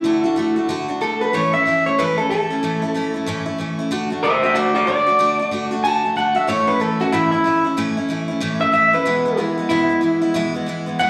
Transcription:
Already playing: E4
0.04 D3 A3 D4 F#4
0.24 A3 D4 F#4
0.36 D3 A3 D4 F#4
0.56 A3 D4 F#4
0.69 D3 A3 D4 F#4
0.88 A3 D4 F#4
1.01 D3 A3 D4 F#4 A4
1.21 A3 D4 F#4 B4
1.33 A2 E3 A3 C#4 E4 C#5
1.53 A3 C#4 E4 E5
1.65 E3 A3 C#4 E4
1.86 A3 C#4 E4 C#5
1.99 A2 E3 A3 C#4 E4 B4
2.18 A3 C#4 E4 A4
2.30 E3 A3 C#4 E4 A4
2.50 A3 C#4 E4
2.63 A2 E3 A3 C#4 E4
2.82 A3 C#4 E4
2.94 E3 A3 C#4 E4
3.14 A3 C#4 E4
3.26 A2 E3 A3 C#4 E4
3.46 A3 C#4 E4
3.58 E3 A3 C#4 E4
3.79 A3 C#4 E4
3.91 D3 A3 D4 F#4
4.10 A3 D4 F#4
4.23 D3 A3 D4 F#4 C5 E5
4.43 A3 D4 F#4 C5 E5
4.54 D3 A3 D4 F#4 D5
4.75 A3 D4 F#4 D5
4.87 D3 A3 D4 F#4 D5
5.06 A3 D4 F#4
5.19 D3 A3 D4 F#4
5.39 A3 D4 F#4
5.51 D3 A3 D4 F#4
5.71 A3 D4 F#4
5.84 D3 A3 D4 F#4 A5
6.04 A3 D4 F#4
6.16 D3 A3 D4 F#4 F#5
6.35 A3 D4 F#4 E5
6.47 A2 E3 A3 C#4 E4 C#5
6.67 A3 C#4 E4 B4
6.80 E3 A3 C#4 E4 A4
7.00 A3 C#4 E4 F#4
7.12 A2 E3 A3 C#4 E4
7.32 A3 C#4 E4
7.44 E3 A3 C#4 E4
7.64 A3 C#4 E4
7.77 A2 E3 A3 C#4 E4
7.97 A3 C#4 E4
8.09 E3 A3 C#4 E4
8.28 A3 C#4 E4
8.40 A2 E3 A3 C#4 E4
8.60 A3 C#4 E4 E5
8.72 E3 A3 C#4 E4 E5
8.93 A3 C#4 E4 B4
9.05 E2 B2 E3 G#3 B3 E4
9.25 E3 G#3 B3 E4
9.37 E3 G#3 B3 E4
9.58 E3 G#3 B3 E4
9.69 E2 B2 E3 G#3 B3 E4
9.89 E3 G#3 B3 E4
10.01 E3 G#3 B3 E4
10.22 E3 G#3 B3 E4
10.34 E2 B2 E3 G#3 B3 E4
10.54 E3 G#3 B3 E4
10.66 E3 G#3 B3 E4
10.86 E3 G#3 B3 E4
10.99 E2 B2 E3 G#3 B3 E4 F#5

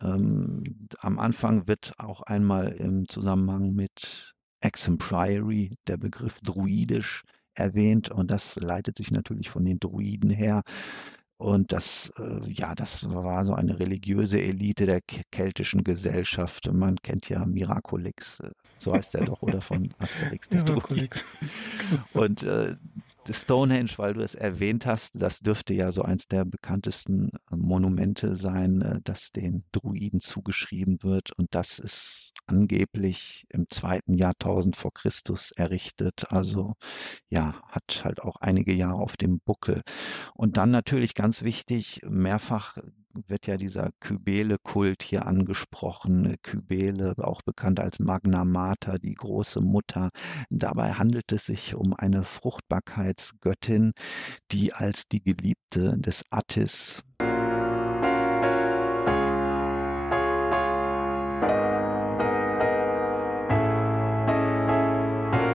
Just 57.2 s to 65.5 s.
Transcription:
Already playing: A#1 A#2 C#4 F4 F#4 A#4 F5
58.02 C#4 F4 F#4 A#4 F5
58.42 C#4 F4 F#4 A#4 C#5
59.06 C#2 C#3 F4 G#4 C#5
60.11 F4 G#4 C#5
60.52 F4 G#4 C#5
61.41 G#1 G#2 B3 D#4 G#4 A#4 D5
61.49 D#5
62.19 B3 D#4 G#4 A#4 D#5
62.59 B3 D#4 G#4 A#4 D#5
63.49 A1 A2 C#4 E4 G#4 A4 E5
64.28 C#4 E4 G#4 A4 D#5
64.68 C#4 E4 G#4 A4 E5
65.32 A#1 A#2 C#4 F4 F#4 A4 F5
65.39 A#4

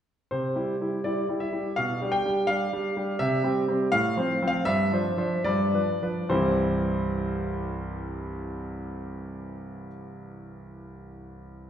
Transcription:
0.31 C3 C5
0.55 G3 E4 G4
0.81 G3 E4 G4
1.04 G3 E4 G4 D5
1.29 G3 E4 G4
1.40 E5
1.52 G3 E4 G4
1.76 B2 F5
2.01 G3 D4 G4
2.12 G5
2.25 G3 D4 G4
2.47 G3 D4 G4 F5
2.73 G3 D4 G4
2.96 G3 D4 G4
3.19 C3 E5
3.43 G3 C4 G4
3.68 G3 C4 G4
3.92 A2 F5
4.17 F3 C4 C5
4.42 F3 C4 C5
4.48 F5
4.65 G2 E5
4.92 F3 D4 C5
5.17 F3 D4 C5
5.44 G2 D5
5.74 F3 D4 B4
6.03 F3 D4 B4
6.29 C2 G2 E3 G3 C4 E4 C5

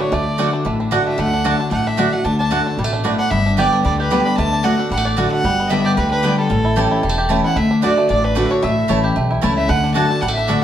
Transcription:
Already playing: D3 A3 D4 F#4
0.00 D4 C#5
0.12 D2 D3 A3 D5
0.38 D3 A3 D4 F#4 D5 F#5
0.53 D4
0.65 A1 A2 A3
0.80 D4
0.91 D3 A3 D4 F#4 D5 F#5
1.07 A3 E5
1.18 D2 D3 A3 F#5
1.33 D4
1.44 D3 A3 D4 F#4 D5 F#5 A5
1.60 D4
1.71 A1 A2 A3 F#5
1.87 D4 E5
1.97 D3 A3 D4 F#4 D5 F#5
2.12 A3 D4 F#4 F#5
2.24 D2 D3 D4 A5
2.39 D4 A5
2.50 D3 A3 D4 F#4 D5 F#5
2.67 D4
2.77 A1 B2 G3
2.84 A3
2.93 D4
3.04 A2 A3 F#4 D5 F#5
3.19 D4 F#5
3.31 G1 G2 B3 E5
3.46 D4
3.57 D3 G3 B3 G4 D5 G5
3.73 D4
3.84 D2 D3 G3 D5
4.00 G4 B4
4.10 D3 G3 B3 G4 D5 G5
4.25 D4 B5
4.37 D2 D3 A3 A5
4.53 D4
4.63 D3 A3 D4 F#4 D5 F#5
4.79 D4
4.91 A1 A2 G3 F#5
4.97 A3
5.05 D4 D5
5.17 D3 A3 D4 F#4 D5 F#5
5.31 A3 F#5
5.44 G1 G2 G3
5.60 B3
5.68 D3 G3 B3 D4 G4 D5 D#5 E5 G5
5.72 G4
5.85 G4 D5
5.96 D2 D3 G3 B4
6.11 D4 B4
6.23 D3 G3 B3 G4 D5 G5
6.38 G3 A4
6.50 A1 A2 C#4
6.65 E4
6.76 E3 A3 C#4 E4 G4 C#5 A5
6.91 E4
7.03 E1 E2 G3
7.09 A3
7.18 G4
7.29 E3 A3 C#4 E4 C#5 A5
7.44 E4 F#5
7.56 D2 D3 A3 E5
7.71 D4
7.82 D3 A3 D4 F#4 D5 F#5
7.97 A3
8.09 A1 A2 D4 D5
8.23 D4 B4
8.35 D3 A3 D4 F#4 D5 F#5
8.50 D4 C#5
8.62 A1 A2 A3 E5
8.88 A1 E3 A3 C#4 E4 C#5 A5
9.04 G4
9.16 B1 E2 A3
9.31 E4
9.41 C#2 E3 A3 C#4 E4 C#5 A5
9.56 A3 E5
9.68 D2 D3 A3 F#5
9.84 D4
9.94 D3 A3 D4 F#4 D5 F#5 A5
10.10 D4
10.20 A1 A2 G3 F#5
10.28 A3
10.35 D4 E5
10.48 D3 A3 D4 F#4 D5 F#5

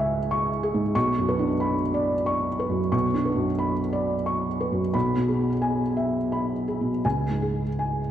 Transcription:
Already playing: C#2 G#2 G#4 E5 G#5 C#6
0.31 C#6
0.63 G#4
0.74 G#2
0.95 B1 C#6
1.19 F#2
1.29 B4
1.39 D4
1.60 B5
1.94 D5
2.26 C#6
2.59 B4
2.69 F#2
2.92 B1 C#6
3.14 D4
3.25 B4
3.36 F#2
3.59 B5
3.93 D5
4.26 C#6
4.61 B4
4.72 F#2
4.94 B1 B5
5.17 B2
5.28 G#4
5.62 G#5
5.97 E5
6.32 B5
6.68 G#4
6.81 B2
7.05 C#2 G#5
7.30 G#2
7.42 G#4
7.79 G#5

